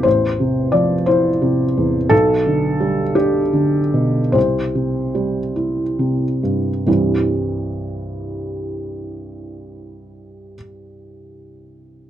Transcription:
X:1
M:6/8
L:1/8
Q:3/8=48
K:C
V:1 name="Felt piano"
c2 d c3 | A3 G3 | c4- c z | [C,,G,,E,G,CE]6- |
[C,,G,,E,G,CE]6 |]
V:2 name="Felt piano" clef=bass
[A,,,E,,] C, F, E C, E,, | B,,, D, G, D D, B,, | C,, C, G, E C, G,, | z6 |
z6 |]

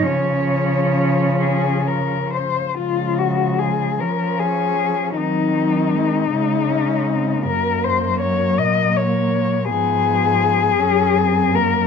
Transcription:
X:1
M:6/8
L:1/16
Q:3/8=52
K:Db
V:1 name="Cello"
d6 A2 B2 c2 | F2 G2 A2 B2 A4 | E12 | B2 c2 d2 e2 d4 |
A8- A2 B2 |]
V:2 name="Cello"
D8- D2 z2 | A,6 D6 | C6 A,2 D2 C2 | B,12 |
_C6 D2 =C2 B,2 |]
V:3 name="Cello" clef=bass
F,8- F,3 z | F,6 F,6 | G,2 G,2 A,2 A,6 | G,12 |
F,6 G,6 |]
V:4 name="Cello" clef=bass
D,8- D,3 z | D,6 F,6 | E,6 D,6 | G,,6 B,,6 |
A,,6 G,,6 |]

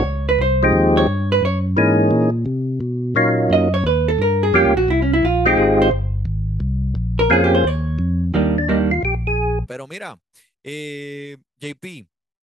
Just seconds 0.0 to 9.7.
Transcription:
X:1
M:4/4
L:1/8
Q:"Swing" 1/4=174
K:Ebmix
V:1 name="Hollow-body jazz guitar"
d _c =c z2 d2 _c | d z6 z | z4 ^d ^c =B =A | B A G _G (3_F D F =F =G |
A c z6 | z B (3A G c d3 z | [K:Eb] [E,G,B,D] z [E,G,B,D] z4 z |]
V:2 name="Tonewheel organ"
z3 [F,A,CEG]3 z2 | z2 [_F,B,DEA]3 z3 | z2 [^F,^A,^C^D^E]3 z3 | z2 [G,B,DFG] z4 [A,CEFG]- |
[A,CEFG]2 z6 | z2 [B,CDFA]2 z4 | [K:Eb] z D E F G A2 z |]
V:3 name="Tonewheel organ" clef=bass
D,,2 C,,2 E,,2 G,,2 | _G,,2 A,,2 B,,2 C,2 | =B,,2 ^A,,2 ^F,,2 ^D,,2 | G,,2 (3F,, D,, B,,, C,,2 B,,,2 |
A,,,2 G,,,2 A,,,2 C,,2 | B,,,2 F,,2 E,,2 F,,2 | [K:Eb] E,,4 B,,,4 |]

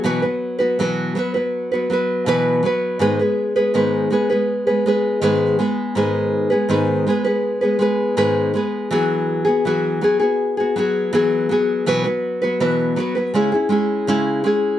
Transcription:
X:1
M:4/4
L:1/16
Q:1/4=81
K:G#phr
V:1 name="Nylon-string guitar"
[B,,E,F,B,FB] [F,B,FB]2 [F,B,FB] [B,,E,F,B,FB]2 [F,B,FB] [F,B,FB]2 [F,B,FB] [F,B,FB]2 [B,,E,F,B,FB]2 [F,B,FB]2 | [G,,D,G,B,GB] [G,B,GB]2 [G,B,GB] [G,,D,G,B,GB]2 [G,B,GB] [G,B,GB]2 [G,B,GB] [G,B,GB]2 [G,,D,G,B,GB]2 [G,B,GB]2 | [G,,D,G,B,GB]3 [G,B,GB] [G,,D,G,B,GB]2 [G,B,GB] [G,B,GB]2 [G,B,GB] [G,B,GB]2 [G,,D,G,B,GB]2 [G,B,GB]2 | [E,F,B,FG]3 [B,FG] [E,F,B,FG]2 [F,B,FG] [B,FG]2 [B,FG] [F,B,FG]2 [E,F,B,FG]2 [F,B,FG]2 |
[B,,E,F,B,FB] [F,B,FB]2 [F,B,FB] [B,,E,F,B,FB]2 [F,B,FB] [F,B,FB] [C,G,CEG] [CEG] [G,CEG]2 [C,G,CEG]2 [G,CEG]2 |]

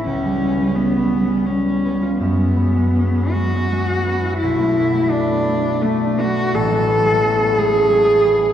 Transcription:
X:1
M:3/4
L:1/16
Q:1/4=84
K:A
V:1 name="Cello"
C4 B,4 C4 | B,6 F6 | E4 D4 A,2 F2 | A6 G6 |]
V:2 name="Harp"
[C,,G,B,Cc] =G, B, G, C B, G, C G, C B, ^E | F,, G, B, G, C B, G, C G, C B, E | B,,, A, B, A, D B, A, D A, D B, D | A,,, G, B, G, C B, G, C G, C B, E |]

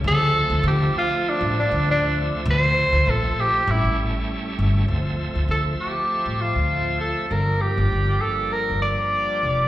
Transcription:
X:1
M:4/4
L:1/16
Q:"Swing 16ths" 1/4=99
K:Dm
V:1 name="Tenor saxophone"
A4 G2 F2 D2 D2 D2 z2 | c4 A2 G2 E2 z6 | z4 A2 G4 F4 A2 | B2 G4 A2 B2 d6 |]
V:2 name="Tonewheel organ"
[F,A,Ce]16- | [F,A,Ce]8 [G,A,^CE]8 | [F,A,Ce]16 | [F,G,B,D]16 |]
V:3 name="Upright bass" clef=bass
D,,3 D,, D,2 z3 A,,,2 D,,4- D,, | D,,3 D,, B,,,2 z2 A,,, A,,,2 z3 G,,,2 | D,,3 D,, D,2 z3 A,,,2 D,,4- D,, | G,,,3 G,,, G,,,2 z3 G,,,2 z3 F,,,2 |]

